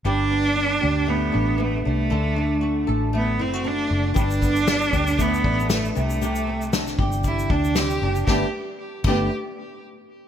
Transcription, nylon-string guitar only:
X:1
M:4/4
L:1/16
Q:"Swing 16ths" 1/4=117
K:G
V:1 name="Nylon-string guitar"
[G,,G]2 B,2 D2 G2 A,2 D2 B,2 D2 | [D,A]2 D2 F2 A2 A,2 E F D2 F2 | [G,,G]2 B,2 D2 G2 A,2 D2 B,2 C,2 | [C,G]2 C2 D2 G2 G,2 D2 C2 D2 |
[G,,D,A,B,DG]2 z4 [G,,D,A,B,DG]2 z8 |]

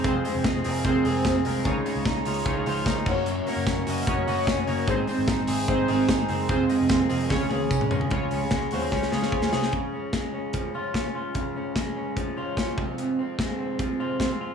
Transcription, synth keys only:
X:1
M:4/4
L:1/8
Q:1/4=148
K:Db
V:1 name="Synth keys"
[CFAc] [CFAc] [CFAe] [CFAB] [CFAc] [CFAc] [CFAc] [CFAB] | [EFAd] [EFAd] [EFAe] [EFAd] [EFAd] [EFAc] [EFAB] [DGBd]- | [DGBd] [DGBd] [DGBd] [DGBe] [DGBd] [DGBe] [DGBd] [DGBd] | [CEAc] [CEAc] [CEAc] [CEAc] [CEAc] [CEAB] [CEAc] [CEAc] |
[CFAc] [CFAe] [CFAB] [CFAe] [DFAd] [DFAd] [DFAd] [DFAd] | [FAd] [FAd] [FAd] [FAc] [FAd] [FAd] [FAd] [FAc] | z8 | z8 |
z8 |]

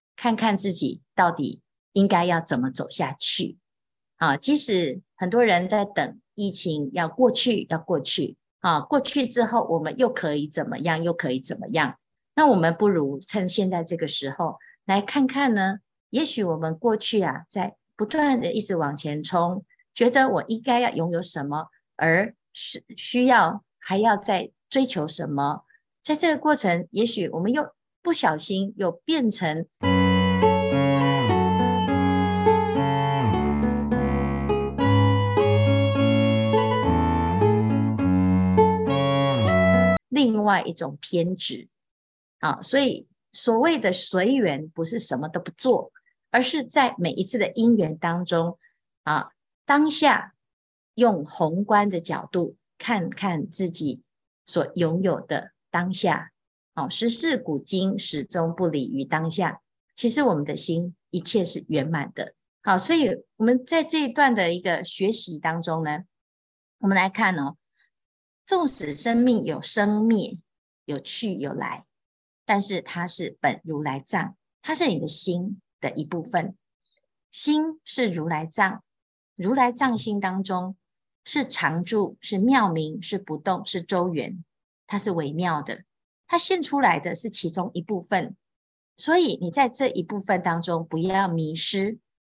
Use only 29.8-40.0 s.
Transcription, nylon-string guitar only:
X:1
M:7/8
L:1/8
Q:1/4=103
K:F#m
V:1 name="Nylon-string guitar"
C2 A C2 F B, | C2 A C2 F B, | B,2 G C2 G C | C2 A C2 G C |
C2 A C2 F B, |]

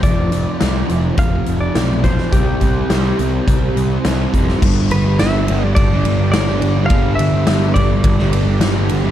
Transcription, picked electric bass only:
X:1
M:4/4
L:1/8
Q:1/4=105
K:Flyd
V:1 name="Picked electric bass" clef=bass
F,,,2 C,, F,,, F,,, F,,, B,,,2 | C,, C,, C,, C,, C,, C,, C,, F,,, | G,,, G,,, G,,, G,,, G,,, G,,, G,,, G,,, | G,,, G,,, G,,, G,,, G,,,2 G,,, G,,, |]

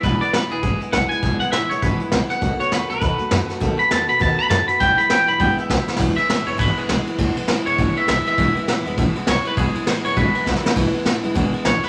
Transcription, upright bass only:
X:1
M:4/4
L:1/8
Q:"Swing" 1/4=201
K:E
V:1 name="Upright bass" clef=bass
E,,, z A,,, E,,, G,,, z B,,, z | E,,, z A,,, E,,, G,,, z B,,, z | B,,, z E,, B,,, D,, z F,, z | B,,, z E,, B,,, D,, z F,, z |
E,,, z A,,, E,,, G,,, z B,,, z | E,,, z A,,, E,,, G,,, z B,,, z | E,,, z A,,, E,,, G,,, z B,,, z | E,,, z A,,, E,,, G,,, z B,,, z |
E,,, z A,,, E,,, G,,, z B,,, z | E,,, z A,,, E,,, G,,, z ^A,,, z |]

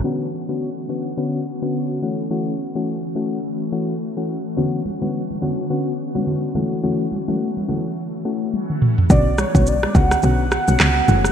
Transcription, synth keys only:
X:1
M:4/4
L:1/16
Q:"Swing 16ths" 1/4=106
K:Bm
V:1 name="Synth keys"
[D,B,CF]2 z [D,B,CF] z2 [D,B,CF]2 [D,B,CF]2 z [D,B,CF]3 [E,A,CF]2 | [E,A,CF]2 z [E,A,CF] z2 [E,A,CF]2 z2 [E,A,CF]2 z [E,A,CF] z2 | [D,B,CF]2 z [D,B,CF] z2 [D,B,CF]2 [D,B,CF]2 z [D,B,CF]3 [E,A,CF]2 | [E,A,CF]2 z [E,A,CF] z2 [E,A,CF]2 z2 [E,A,CF]2 z4 |
[D,B,CF]2 z [D,B,CF] z2 [D,B,CF]2 [D,B,CF]2 z [D,B,CF]3 [E,A,CF]2 |]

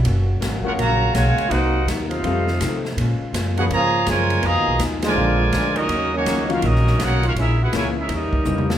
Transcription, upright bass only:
X:1
M:4/4
L:1/8
Q:"Swing" 1/4=164
K:Ebm
V:1 name="Upright bass" clef=bass
G,,,2 A,,, z B,,,2 C,, z | =C,,2 E,,2 F,,2 =C,2 | B,, z G,,2 A,,2 G,,2 | (3F,, E,, C,, E,,2 B,,,2 =D,,2 |
E,,2 D,,2 B,,,2 C,,2 | B,,,2 D,,2 E,, z _F,,2 |]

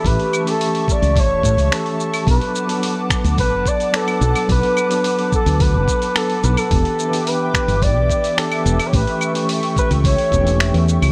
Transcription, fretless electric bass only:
X:1
M:4/4
L:1/16
Q:1/4=108
K:Bm
V:1 name="Fretless electric bass" clef=bass
A,,, z6 C,,2 E,,, A,, C,, z4 | B,,, z6 D,,2 F,,, z4 B,,, z | B,,, z6 D,,2 F,,, z4 B,,, z | E,,, z6 G,,,2 B,,, z4 E,,, z |
A,,, z6 C,,2 z E,,,3 E,,2 C,, |]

